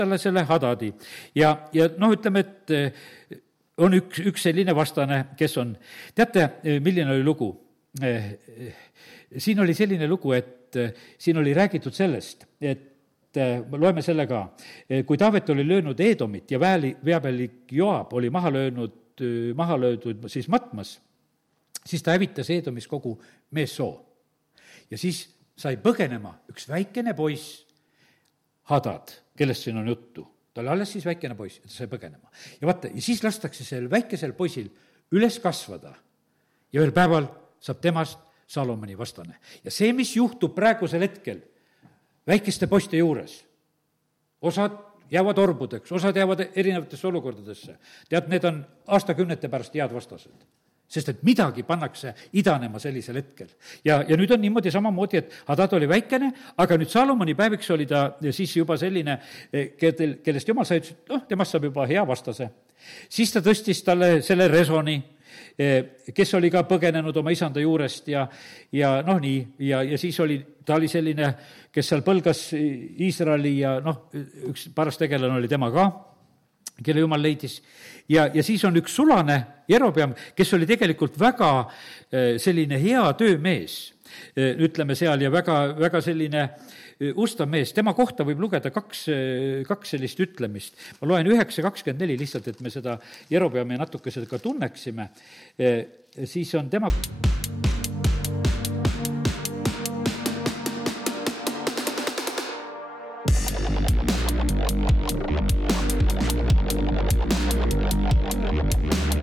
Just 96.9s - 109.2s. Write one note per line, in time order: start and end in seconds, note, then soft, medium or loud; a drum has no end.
96.90 103.24 G2 medium
96.90 100.03 D3 medium
96.90 103.24 A#3 medium
97.04 closed hi-hat medium
97.24 kick loud
97.24 snare soft
97.44 closed hi-hat medium
97.64 kick medium
97.64 snare medium
97.84 closed hi-hat medium
98.04 kick medium
98.04 snare medium
98.04 closed hi-hat soft
98.25 closed hi-hat medium
98.45 kick medium
98.45 snare medium
98.65 closed hi-hat medium
98.85 kick medium
98.85 snare medium
99.05 closed hi-hat medium
99.25 kick medium
99.25 snare medium
99.45 closed hi-hat medium
99.65 kick medium
99.65 snare medium
99.65 closed hi-hat soft
99.86 closed hi-hat medium
100.06 103.25 D3 medium
100.06 kick loud
100.06 snare medium
100.26 snare medium
100.26 closed hi-hat medium
100.46 kick loud
100.46 snare medium
100.66 snare medium
100.66 closed hi-hat medium
100.86 kick loud
100.86 snare medium
101.06 snare medium
101.06 closed hi-hat medium
101.27 kick loud
101.27 snare medium
101.27 closed hi-hat soft
101.47 snare medium
101.47 closed hi-hat medium
101.67 kick loud
101.67 snare medium
101.77 snare medium
101.87 snare medium
101.87 closed hi-hat medium
101.98 snare medium
102.07 kick loud
102.07 snare loud
102.18 snare medium
102.27 snare loud
102.27 closed hi-hat medium
102.38 snare medium
103.28 103.67 G1 loud
103.28 109.22 G3 medium
103.28 109.22 D4 medium
103.28 109.22 A#4 medium
103.28 kick loud
103.28 crash loud
103.48 closed hi-hat medium
103.68 103.87 G1 loud
103.88 104.47 A#1 medium
103.88 kick medium
103.88 closed hi-hat medium
104.08 snare loud
104.29 closed hi-hat medium
104.49 104.67 G1 medium
104.49 closed hi-hat soft
104.69 105.28 G1 loud
104.69 closed hi-hat medium
104.89 kick loud
105.09 closed hi-hat medium
105.29 105.38 D2 loud
105.40 105.99 G1 loud
105.49 kick medium
105.49 closed hi-hat medium
105.69 snare loud
105.90 closed hi-hat medium
106.00 106.19 G1 medium
106.00 kick medium
106.10 closed hi-hat soft
106.20 106.49 A#1 loud
106.20 snare soft
106.30 closed hi-hat medium
106.50 106.89 G1 loud
106.50 kick loud
106.70 closed hi-hat medium
106.90 107.09 G1 loud
107.10 107.69 A#1 loud
107.10 kick medium
107.10 closed hi-hat medium
107.31 snare loud
107.51 closed hi-hat medium
107.71 107.90 G1 medium
107.71 closed hi-hat soft
107.91 108.33 G1 loud
107.91 closed hi-hat medium
108.11 kick loud
108.31 108.50 F#1 loud
108.31 closed hi-hat medium
108.51 108.60 D2 loud
108.62 108.80 G1 loud
108.72 kick medium
108.72 closed hi-hat medium
108.82 109.21 D2 loud
108.92 snare loud
109.12 closed hi-hat medium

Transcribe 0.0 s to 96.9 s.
talle selle Hadadi. ja, ja noh, ütleme, et on üks, üks selline vastane, kes on, teate, milline oli lugu? Eh, eh, siin oli selline lugu, et eh, siin oli räägitud sellest, et loeme selle ka, kui Taavet oli löönud Eedomit ja väeli, veapealik Joab oli maha löönud, maha löödud siis matmas, siis ta hävitas Eedomis kogu meessoo. ja siis sai põgenema üks väikene poiss, Hadad, kellest siin on juttu. ta oli alles siis väikene poiss ja ta sai põgenema. ja vaata, ja siis lastakse sellel väikesel poisil üles kasvada ja ühel päeval saab temast Salomoni vastane. ja see, mis juhtub praegusel hetkel väikeste poiste juures, osad jäävad orbudeks, osad jäävad erinevatesse olukordadesse. tead, need on aastakümnete pärast head vastased sest et midagi pannakse idanema sellisel hetkel. ja, ja nüüd on niimoodi samamoodi, et Hadad oli väikene, aga nüüd Salomoni päeviks oli ta siis juba selline, kel, kellest jumal sai, ütles, et noh, temast saab juba hea vastase. siis ta tõstis talle selle resoni kes oli ka põgenenud oma isanda juurest ja, ja noh, nii, ja, ja siis oli, ta oli selline, kes seal põlgas Iisraeli ja noh, üks paras tegelane oli tema ka, kelle jumal leidis. ja, ja siis on üks sulane, Jerobeam, kes oli tegelikult väga eh, selline hea töömees eh, ütleme seal ja väga, väga selline ustav mees, tema kohta võib lugeda kaks, kaks sellist ütlemist. ma loen üheksa kakskümmend neli lihtsalt, et me seda Jerobeami natukese ka tunneksime. siis on, tema